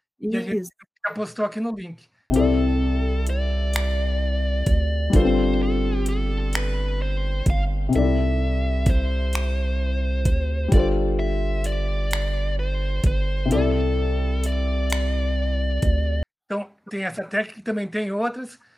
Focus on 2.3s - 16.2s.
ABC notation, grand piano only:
X:1
M:6/8
L:1/8
Q:3/8=43
K:C
V:1 name="Grand piano"
[C,CEAd]6 | [G,CDFAB]6 | [C,C_E=EAd]6 | [G,DFAc]6 |
[C,CEAd]6 |]